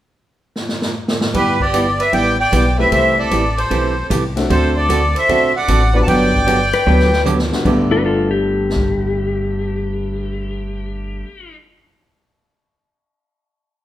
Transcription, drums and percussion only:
0.56 snare medium
0.69 snare medium
0.82 snare medium
1.08 snare medium
1.21 snare loud
1.34 kick soft
1.34 ride medium
1.60 kick soft
1.74 kick soft
1.74 hi-hat pedal medium
1.74 ride medium
2.00 ride soft
2.13 kick soft
2.13 ride soft
2.52 kick soft
2.52 hi-hat pedal medium
2.52 ride medium
2.92 kick soft
2.92 ride medium
3.31 kick soft
3.31 hi-hat pedal soft
3.31 ride medium
3.58 ride soft
3.71 kick soft
3.71 ride soft
4.10 kick soft
4.10 hi-hat pedal medium
4.10 ride medium
4.37 snare soft
4.37 ride soft
4.50 kick soft
4.50 ride medium
4.89 kick soft
4.89 hi-hat pedal medium
4.89 ride medium
5.16 ride soft
5.29 kick soft
5.29 ride soft
5.68 kick soft
5.68 hi-hat pedal soft
5.68 ride medium
6.08 kick soft
6.08 ride medium
6.34 kick medium
6.47 kick soft
6.47 hi-hat pedal soft
6.47 ride medium
6.73 ride soft
6.87 mid tom soft
7.00 snare soft
7.13 snare medium
7.26 hi-hat pedal medium
7.26 high tom medium
7.39 snare medium
7.53 snare medium
7.65 kick medium
7.65 crash soft
8.70 snare medium
8.76 kick medium

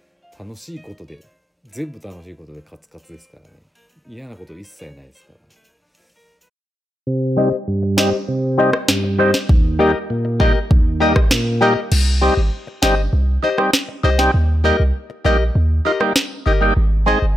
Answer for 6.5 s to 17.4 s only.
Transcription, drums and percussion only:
7.98 snare loud
8.73 cross-stick medium
8.88 snare loud
9.34 snare medium
9.49 kick loud
10.40 kick medium
10.71 kick medium
11.16 kick medium
11.16 cross-stick loud
11.31 snare loud
11.92 crash medium
12.83 snare loud
13.58 cross-stick medium
13.73 snare loud
14.19 snare medium
16.01 cross-stick medium
16.16 snare loud

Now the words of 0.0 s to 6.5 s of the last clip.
楽しいことで全部楽しいことでカツカツですからね。嫌なこと一切ないですか